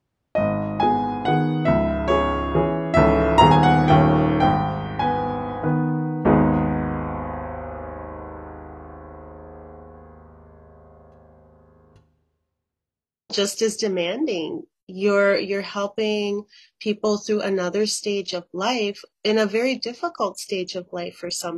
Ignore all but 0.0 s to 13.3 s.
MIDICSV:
0, 0, Header, 1, 2, 480
1, 0, Start_track
1, 0, Key_signature, 5, "minor"
1, 0, Tempo, 441501
1, 409, Time_signature, 3, 2, 24, 8
1, 1376, Tempo, 427655
1, 3776, Tempo, 511073
1, 4736, Tempo, 584226
1, 5216, Tempo, 616650
1, 7136, Tempo, 587659
1, 8576, Tempo, 566038
1, 12015, End_track
2, 0, Start_track
2, 0, Title_t, "Grand piano"
2, 0, Program_c, 0, 0
2, 381, Note_on_c, 0, 75, 67
2, 412, Note_on_c, 0, 44, 41
2, 413, Note_on_c, 0, 32, 47
2, 643, Control_c, 0, 64, 127
2, 866, Note_on_c, 0, 80, 71
2, 884, Note_off_c, 0, 75, 0
2, 885, Note_off_c, 0, 44, 0
2, 886, Note_off_c, 0, 32, 0
2, 889, Note_on_c, 0, 59, 38
2, 900, Note_on_c, 0, 68, 42
2, 1328, Note_off_c, 0, 59, 0
2, 1333, Note_off_c, 0, 68, 0
2, 1360, Note_off_c, 0, 80, 0
2, 1361, Note_on_c, 0, 78, 73
2, 1383, Note_on_c, 0, 51, 37
2, 1384, Control_c, 0, 64, 0
2, 1390, Note_on_c, 0, 59, 39
2, 1392, Note_on_c, 0, 68, 41
2, 1792, Note_off_c, 0, 51, 0
2, 1795, Note_off_c, 0, 59, 0
2, 1796, Note_off_c, 0, 68, 0
2, 1811, Note_on_c, 0, 76, 75
2, 1825, Note_off_c, 0, 78, 0
2, 1837, Note_on_c, 0, 37, 53
2, 1840, Note_on_c, 0, 25, 48
2, 2040, Control_c, 0, 64, 127
2, 2287, Note_on_c, 0, 73, 88
2, 2304, Note_off_c, 0, 37, 0
2, 2305, Note_off_c, 0, 25, 0
2, 2305, Note_off_c, 0, 76, 0
2, 2312, Note_on_c, 0, 68, 53
2, 2317, Note_on_c, 0, 61, 44
2, 2758, Note_off_c, 0, 68, 0
2, 2760, Note_off_c, 0, 61, 0
2, 2809, Note_on_c, 0, 52, 50
2, 2813, Control_c, 0, 64, 0
2, 2818, Note_on_c, 0, 68, 55
2, 2821, Note_on_c, 0, 61, 45
2, 3233, Note_off_c, 0, 52, 0
2, 3237, Note_off_c, 0, 68, 0
2, 3239, Note_off_c, 0, 61, 0
2, 3253, Note_on_c, 0, 76, 96
2, 3261, Note_off_c, 0, 73, 0
2, 3278, Note_on_c, 0, 52, 53
2, 3281, Note_on_c, 0, 25, 59
2, 3286, Note_on_c, 0, 37, 71
2, 3290, Note_on_c, 0, 61, 51
2, 3297, Note_on_c, 0, 69, 50
2, 3510, Control_c, 0, 64, 127
2, 3733, Note_off_c, 0, 52, 0
2, 3739, Note_off_c, 0, 61, 0
2, 3742, Note_off_c, 0, 69, 0
2, 3749, Note_on_c, 0, 82, 111
2, 3764, Note_off_c, 0, 25, 0
2, 3765, Note_off_c, 0, 76, 0
2, 3767, Note_off_c, 0, 37, 0
2, 3772, Note_on_c, 0, 27, 63
2, 3772, Note_on_c, 0, 39, 67
2, 3774, Note_on_c, 0, 51, 55
2, 3777, Note_on_c, 0, 59, 52
2, 3781, Note_on_c, 0, 68, 53
2, 3784, Control_c, 0, 64, 0
2, 3877, Note_on_c, 0, 80, 73
2, 3880, Note_off_c, 0, 82, 0
2, 3968, Control_c, 0, 64, 127
2, 3989, Note_on_c, 0, 78, 90
2, 4000, Note_off_c, 0, 80, 0
2, 4202, Note_off_c, 0, 51, 0
2, 4203, Note_off_c, 0, 59, 0
2, 4206, Note_off_c, 0, 68, 0
2, 4223, Note_on_c, 0, 79, 91
2, 4225, Note_off_c, 0, 27, 0
2, 4225, Note_off_c, 0, 39, 0
2, 4232, Note_off_c, 0, 78, 0
2, 4242, Note_on_c, 0, 27, 62
2, 4242, Note_on_c, 0, 51, 49
2, 4243, Note_on_c, 0, 39, 68
2, 4248, Note_on_c, 0, 61, 48
2, 4250, Note_on_c, 0, 70, 45
2, 4254, Control_c, 0, 64, 0
2, 4462, Control_c, 0, 64, 127
2, 4699, Note_off_c, 0, 51, 0
2, 4700, Note_off_c, 0, 79, 0
2, 4702, Note_off_c, 0, 61, 0
2, 4703, Note_off_c, 0, 70, 0
2, 4715, Note_on_c, 0, 79, 88
2, 4721, Note_off_c, 0, 27, 0
2, 4722, Note_off_c, 0, 39, 0
2, 4732, Note_on_c, 0, 44, 57
2, 4735, Note_on_c, 0, 32, 52
2, 4750, Control_c, 0, 64, 0
2, 4942, Control_c, 0, 64, 127
2, 5199, Note_off_c, 0, 44, 0
2, 5201, Note_off_c, 0, 32, 0
2, 5202, Note_on_c, 0, 80, 65
2, 5206, Note_off_c, 0, 79, 0
2, 5218, Note_on_c, 0, 59, 46
2, 5221, Note_on_c, 0, 71, 46
2, 5673, Note_off_c, 0, 59, 0
2, 5674, Note_off_c, 0, 71, 0
2, 5696, Note_off_c, 0, 80, 0
2, 5698, Note_on_c, 0, 51, 41
2, 5702, Note_on_c, 0, 71, 45
2, 5704, Note_on_c, 0, 59, 41
2, 5712, Control_c, 0, 64, 0
2, 6147, Note_off_c, 0, 51, 0
2, 6149, Note_off_c, 0, 71, 0
2, 6150, Note_off_c, 0, 59, 0
2, 6180, Note_on_c, 0, 32, 64
2, 6183, Note_on_c, 0, 39, 54
2, 6183, Note_on_c, 0, 59, 57
2, 6185, Note_on_c, 0, 56, 50
2, 6187, Note_on_c, 0, 63, 54
2, 6191, Note_on_c, 0, 68, 53
2, 6384, Control_c, 0, 64, 127
2, 10135, Note_off_c, 0, 32, 0
2, 10139, Note_off_c, 0, 39, 0
2, 10139, Note_off_c, 0, 59, 0
2, 10141, Note_off_c, 0, 56, 0
2, 10143, Note_off_c, 0, 63, 0
2, 10148, Note_off_c, 0, 68, 0
2, 10850, Control_c, 0, 64, 0
2, 12015, End_track
0, 0, End_of_file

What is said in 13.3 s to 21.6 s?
just as demanding. You're, you're helping people through another stage of life in a very difficult stage of life for some